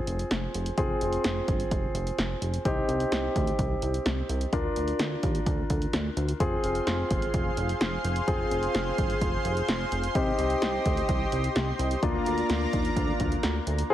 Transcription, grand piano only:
0.00 0.74 C4 medium
0.00 0.74 F4 medium
0.00 0.74 G#4 medium
0.78 2.61 C4 medium
0.78 2.61 F4 medium
0.78 2.61 G#4 medium
2.65 4.49 C4 medium
2.65 4.49 D#4 medium
2.65 4.49 G4 medium
4.53 6.37 D4 medium
4.53 6.37 F4 medium
4.53 6.36 A#4 medium
6.40 8.24 C4 medium
6.40 8.24 F4 medium
6.40 8.24 G#4 medium
8.28 10.11 C4 medium
8.28 10.11 F4 medium
8.28 10.11 G#4 medium
10.15 11.99 C4 medium
10.15 11.99 D#4 medium
10.15 11.99 G4 medium
12.03 13.86 A#3 medium
12.03 13.86 D4 medium
12.03 13.86 F4 medium

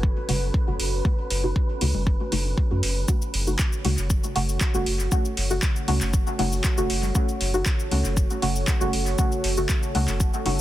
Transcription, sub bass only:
0.00 0.12 F#1 medium
0.29 0.50 F#1 medium
0.67 0.78 F#1 loud
0.80 1.01 F#1 medium
1.30 1.52 F#1 medium
1.81 1.93 C#2 medium
1.95 2.16 F#1 medium
2.32 2.54 F#1 loud
2.71 2.81 F#2 loud
2.83 3.05 F#1 medium
3.34 3.55 F#1 loud
3.85 3.96 C#2 medium
3.98 4.19 F#1 medium
4.36 4.57 F#1 medium
4.74 4.84 F#1 loud
4.87 5.08 F#1 medium
5.37 5.59 F#1 loud
5.88 5.99 C#2 medium
6.02 6.23 F#1 medium
6.39 6.61 F#1 medium
6.78 6.88 F#1 loud
6.90 7.11 F#1 medium
7.41 7.62 F#1 loud
7.92 8.03 C#2 medium
8.05 8.26 F#1 medium
8.42 8.64 F#1 medium
8.81 8.91 F#1 loud
8.93 9.15 F#1 medium
9.44 9.66 F#1 loud
9.95 10.06 C#2 medium
10.08 10.29 F#1 medium
10.46 10.61 F#1 loud

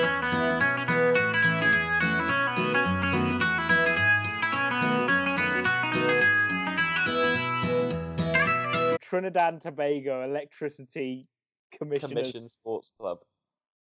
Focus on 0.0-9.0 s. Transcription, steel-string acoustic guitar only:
0.04 0.58 E2 medium
0.31 0.48 E3 medium
0.31 0.49 G#3 loud
0.31 0.49 B3 loud
0.31 0.48 E4 loud
0.50 0.60 B3 medium
0.50 0.59 E4 medium
0.60 1.14 B2 medium
0.88 1.15 E3 medium
0.88 1.15 G#3 medium
0.88 1.16 B3 loud
0.88 1.16 E4 medium
1.17 1.71 A2 medium
1.44 1.61 E3 medium
1.44 1.61 A3 loud
1.44 1.61 C#4 loud
1.44 1.60 E4 loud
1.62 1.72 C#4 medium
1.62 1.72 E4 medium
1.72 2.26 E2 medium
2.01 2.18 E3 medium
2.01 2.18 A3 medium
2.01 2.18 C#4 medium
2.01 2.17 E4 loud
2.19 2.29 C#4 soft
2.19 2.28 E4 medium
2.28 2.83 B2 medium
2.56 2.73 D#3 medium
2.56 2.74 A3 medium
2.56 2.74 B3 loud
2.56 2.73 F#4 loud
2.74 2.85 B3 soft
2.74 2.84 F#4 medium
2.85 3.39 F#2 medium
3.12 3.29 D#3 medium
3.12 3.30 A3 medium
3.12 3.30 B3 medium
3.12 3.29 F#4 loud
3.30 3.41 B3 medium
3.30 3.40 F#4 medium
3.41 3.95 E2 medium
3.69 3.86 E3 medium
3.69 3.86 G#3 medium
3.69 3.87 B3 medium
3.69 3.85 E4 loud
3.86 3.97 B3 soft
3.86 3.97 E4 medium
3.97 4.24 G#2 medium
4.24 4.52 A2 medium
4.53 5.07 B2 medium
4.81 4.98 D#3 medium
4.81 4.98 A3 medium
4.81 4.99 B3 loud
4.81 4.97 F#4 loud
4.99 5.10 B3 medium
4.99 5.09 F#4 medium
5.09 5.63 F#2 medium
5.37 5.54 D#3 medium
5.37 5.54 A3 medium
5.37 5.54 B3 loud
5.37 5.54 F#4 loud
5.55 5.66 B3 medium
5.55 5.65 F#4 medium
5.65 6.19 B2 medium
5.93 6.20 D#3 medium
5.93 6.21 A3 medium
5.93 6.21 B3 loud
5.93 6.21 F#4 loud
6.22 6.49 G#2 medium
6.50 6.77 F#2 loud
6.78 7.32 E2 medium
7.06 7.23 E3 medium
7.06 7.23 G#3 medium
7.06 7.23 B3 loud
7.06 7.22 E4 loud
7.23 7.34 B3 medium
7.23 7.33 E4 medium
7.34 7.88 B2 medium
7.62 7.79 E3 medium
7.62 7.79 G#3 loud
7.62 7.79 B3 medium
7.62 7.78 E4 loud
7.80 7.90 B3 soft
7.80 7.89 E4 medium
7.90 8.44 E2 medium
8.18 8.45 E3 medium
8.18 8.45 G#3 loud
8.18 8.45 B3 medium
8.18 8.45 E4 loud
8.46 8.97 B2 medium
8.73 8.90 E3 medium
8.73 8.90 G#3 loud
8.73 8.91 B3 medium
8.73 8.90 E4 loud
8.92 8.97 B3 soft
8.92 8.97 E4 medium

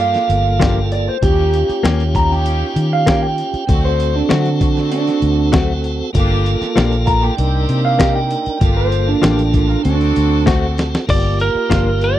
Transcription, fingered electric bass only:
0.00 0.15 G2 medium
0.29 1.08 G1 medium
1.23 1.62 D#2 loud
1.69 muted fingered electric bass stroke soft
1.84 2.62 D#2 loud
2.76 3.41 D#3 medium
3.54 muted fingered electric bass stroke soft
3.69 4.21 D2 loud
4.31 5.09 D3 medium
5.22 6.01 D2 medium
6.15 6.54 G1 loud
6.61 muted fingered electric bass stroke soft
6.77 7.29 A#1 loud
7.39 7.64 C2 loud
7.69 8.35 C3 medium
8.47 muted fingered electric bass stroke soft
8.61 9.14 G1 loud
9.23 9.75 A1 medium
9.85 10.11 D2 loud
10.17 10.95 D2 medium
11.09 11.48 G1 medium
11.55 muted fingered electric bass stroke soft
11.71 12.18 G1 medium

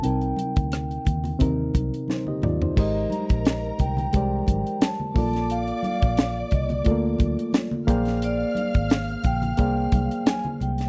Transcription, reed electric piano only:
0.02 1.11 C3 medium
0.02 1.12 C4 medium
0.02 1.12 D#4 medium
0.02 1.13 A#4 medium
1.39 2.48 C3 medium
1.39 2.48 C4 medium
1.39 2.09 D#4 medium
1.39 2.09 A#4 medium
2.09 2.27 D#4 soft
2.09 2.26 C5 medium
2.28 2.43 G4 soft
2.28 2.42 D#5 medium
2.44 2.61 F4 medium
2.44 2.61 D5 medium
2.62 2.94 D#4 soft
2.62 2.77 C5 medium
2.76 3.84 G#3 medium
2.76 3.85 G4 medium
2.76 3.85 A#4 medium
2.76 3.86 C5 medium
2.76 3.86 D#5 medium
4.13 5.15 G#3 medium
4.13 5.15 G4 medium
4.13 5.16 A#4 medium
4.13 5.16 C5 medium
4.13 5.17 D5 medium
5.14 6.24 A#3 medium
5.14 6.25 F4 medium
5.14 6.26 A4 medium
5.14 6.26 D5 medium
6.84 6.92 A3 medium
6.84 7.88 F4 medium
6.84 7.89 A4 medium
6.84 7.88 D5 medium
6.91 7.86 A#3 medium
7.87 8.97 A#3 medium
7.87 8.98 G#4 medium
7.87 8.98 C5 medium
7.87 8.98 D5 medium
7.87 8.99 G5 medium
9.58 10.66 A#3 medium
9.58 10.67 G#4 medium
9.58 10.67 C5 medium
9.58 10.67 D5 medium
9.58 10.68 F5 medium

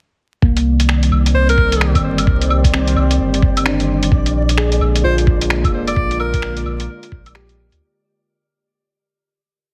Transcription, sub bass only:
0.42 1.10 C2 loud
1.11 1.33 C2 medium
1.34 1.96 C2 medium
1.95 2.26 G1 medium
2.27 2.95 C2 loud
2.96 3.18 C2 medium
3.20 4.11 G1 medium
4.12 4.80 A#1 loud
4.81 5.03 A#1 medium
5.04 5.66 A#1 medium
5.64 5.95 F1 medium
5.96 6.64 A#1 loud
6.66 6.87 A#1 medium
7.12 7.70 A#1 medium
7.72 7.80 D2 medium

